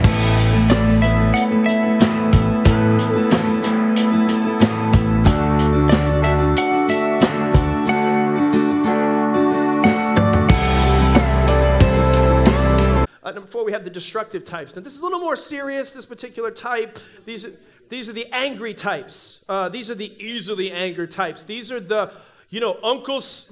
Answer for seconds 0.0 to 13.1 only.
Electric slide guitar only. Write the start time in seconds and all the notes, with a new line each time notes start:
0.70 D5
1.02 E5
1.34 F#5
1.66 E5
2.66 B4
3.12 A4
5.89 D5
6.24 E5
6.58 F#5
6.90 E5
7.89 F#5
9.84 F#5
10.16 D5
10.49 F#5
11.15 E5
11.48 D5
11.81 C5
12.48 D5
12.98 C5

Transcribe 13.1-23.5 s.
uh, number four, we have the destructive types. Now, this is a little more serious, this particular type. These are, these are the angry types. Uh, these are the easily angered types. These are the, you know, Uncle